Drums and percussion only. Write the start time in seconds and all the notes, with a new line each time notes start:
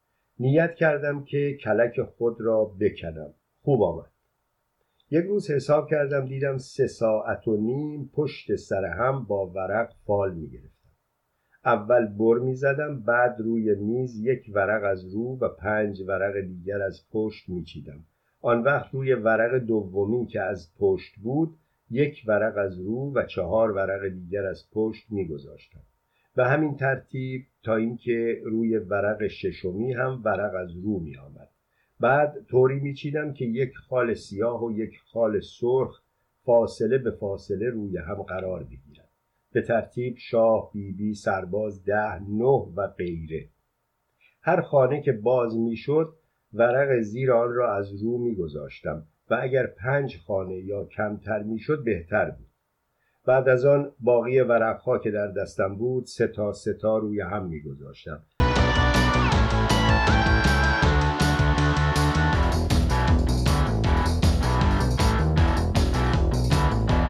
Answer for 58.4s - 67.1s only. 58.56 kick, snare, ride
58.76 kick, ride
58.94 snare, ride, tambourine
59.14 ride
59.32 kick, snare, ride
59.51 ride
59.70 snare, ride, tambourine
59.89 kick, ride
60.07 kick, snare, ride
60.26 kick, ride
60.44 snare, ride, tambourine
60.64 ride
60.82 kick, snare, ride
61.01 ride
61.20 snare, ride, tambourine
61.39 kick, ride
61.58 ride
61.77 ride
61.96 ride, tambourine
62.15 ride
62.33 kick, open hi-hat, tambourine
62.43 tambourine
62.52 tambourine
62.70 kick, snare, open hi-hat, tambourine
62.90 tambourine
63.08 kick, open hi-hat
63.19 tambourine
63.29 tambourine
63.37 tambourine
63.46 kick, snare, open hi-hat, tambourine
63.66 tambourine
63.84 kick, open hi-hat, tambourine
63.97 tambourine
64.06 tambourine
64.22 kick, snare, open hi-hat, tambourine
64.43 tambourine
64.52 tambourine
64.61 kick, open hi-hat
64.71 tambourine
64.80 tambourine
64.91 tambourine
64.99 kick, snare, open hi-hat, tambourine
65.09 tambourine
65.19 tambourine
65.38 kick, open hi-hat, tambourine
65.48 tambourine
65.57 tambourine
65.75 kick, snare, open hi-hat, tambourine
65.94 tambourine
66.04 tambourine
66.13 kick, open hi-hat
66.34 tambourine
66.44 tambourine
66.51 kick, snare, open hi-hat, tambourine
66.71 tambourine
66.89 kick, open hi-hat, tambourine